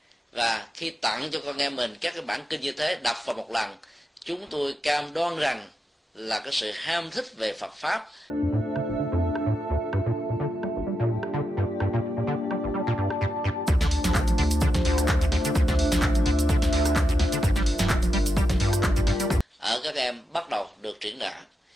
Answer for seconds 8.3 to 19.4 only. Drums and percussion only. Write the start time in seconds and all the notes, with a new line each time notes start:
8.76 cross-stick
9.35 cross-stick
9.93 cross-stick
10.63 cross-stick
11.23 cross-stick
11.80 cross-stick
12.51 cross-stick
13.10 cross-stick
13.67 kick, cross-stick, shaker
13.81 snare, shaker
13.91 open hi-hat
14.04 snare, closed hi-hat, low conga, shaker
14.15 kick, clap, shaker
14.27 closed hi-hat, low conga, shaker
14.38 open hi-hat
14.51 closed hi-hat, shaker
14.61 kick, low conga, shaker
14.74 kick, snare, closed hi-hat, low conga, shaker
14.85 open hi-hat
14.98 cross-stick, closed hi-hat, shaker
15.08 kick, clap, shaker
15.21 closed hi-hat, shaker
15.32 snare, open hi-hat
15.45 closed hi-hat, shaker
15.55 kick, cross-stick, shaker
15.68 kick, snare, shaker
15.79 open hi-hat
15.92 snare, closed hi-hat, low conga, shaker
16.02 kick, clap, shaker
16.15 closed hi-hat, low conga, shaker
16.26 open hi-hat
16.39 closed hi-hat, shaker
16.49 kick, shaker
16.62 snare, closed hi-hat, shaker
16.73 open hi-hat
16.85 cross-stick, closed hi-hat, shaker
16.96 kick, clap, shaker
17.09 closed hi-hat, shaker
17.19 snare, open hi-hat
17.32 closed hi-hat, shaker
17.43 kick, cross-stick, shaker
17.56 snare, shaker
17.66 open hi-hat
17.79 snare, closed hi-hat, low conga, shaker
17.89 kick, clap, shaker
18.02 closed hi-hat, low conga, shaker
18.13 open hi-hat
18.26 closed hi-hat, shaker
18.37 kick, low conga, shaker
18.49 kick, snare, closed hi-hat, low conga, shaker
18.60 open hi-hat
18.73 cross-stick, closed hi-hat, shaker
18.83 kick, clap, shaker
18.96 closed hi-hat, shaker
19.07 snare, open hi-hat
19.20 closed hi-hat, shaker
19.30 kick, cross-stick, shaker